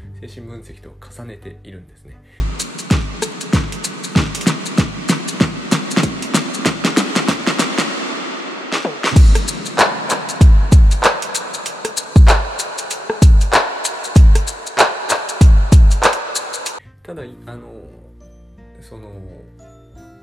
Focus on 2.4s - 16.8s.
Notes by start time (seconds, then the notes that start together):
2.60 closed hi-hat, maracas
2.79 closed hi-hat, maracas
2.90 kick, snare, closed hi-hat, maracas
3.22 cross-stick, closed hi-hat, maracas
3.41 closed hi-hat, maracas
3.53 kick, snare, closed hi-hat, maracas
3.72 closed hi-hat
3.84 closed hi-hat, maracas
4.04 maracas
4.16 kick, snare, maracas
4.35 closed hi-hat
4.41 closed hi-hat
4.47 snare, maracas
4.66 maracas
4.78 kick, snare, closed hi-hat, maracas
5.09 snare, closed hi-hat, maracas
5.28 closed hi-hat, maracas
5.40 kick, snare, maracas
5.72 snare, closed hi-hat, maracas
5.91 closed hi-hat, maracas
5.97 snare
6.03 kick, closed hi-hat, maracas
6.22 closed hi-hat
6.34 snare, closed hi-hat, maracas
6.54 maracas
6.66 kick, snare, closed hi-hat, maracas
6.85 snare, closed hi-hat
6.97 snare, maracas
7.16 snare, maracas
7.28 kick, snare, closed hi-hat, maracas
7.47 snare
7.59 snare, closed hi-hat, maracas
7.78 snare, closed hi-hat, maracas
8.72 snare
8.85 mid tom
9.04 snare
9.16 kick, closed hi-hat, crash, maracas
9.35 cross-stick, closed hi-hat
9.48 maracas
9.66 maracas
9.79 clap, closed hi-hat, maracas
10.10 clap, closed hi-hat, maracas
10.29 closed hi-hat, maracas
10.41 kick, closed hi-hat, maracas
10.72 kick, closed hi-hat, maracas
10.91 closed hi-hat, maracas
11.04 clap, closed hi-hat, maracas
11.22 closed hi-hat
11.35 closed hi-hat, maracas
11.54 maracas
11.66 closed hi-hat, maracas
11.85 cross-stick, closed hi-hat
11.97 maracas
12.16 kick, maracas
12.28 clap, closed hi-hat, maracas
12.59 closed hi-hat, maracas
12.78 closed hi-hat, maracas
12.91 closed hi-hat, maracas
13.10 cross-stick
13.22 kick, closed hi-hat, maracas
13.41 closed hi-hat, maracas
13.53 clap, closed hi-hat, maracas
13.85 closed hi-hat, maracas
14.04 maracas
14.15 kick, closed hi-hat, maracas
14.35 cross-stick, closed hi-hat
14.48 maracas
14.66 maracas
14.79 clap, closed hi-hat, maracas
15.09 clap, closed hi-hat, maracas
15.29 closed hi-hat, maracas
15.41 kick, closed hi-hat, maracas
15.72 kick, closed hi-hat, maracas
15.91 closed hi-hat, maracas
16.03 clap, closed hi-hat, maracas
16.13 closed hi-hat
16.35 maracas
16.54 maracas
16.66 closed hi-hat, maracas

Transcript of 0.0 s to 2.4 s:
精神分析と重ねているんですね。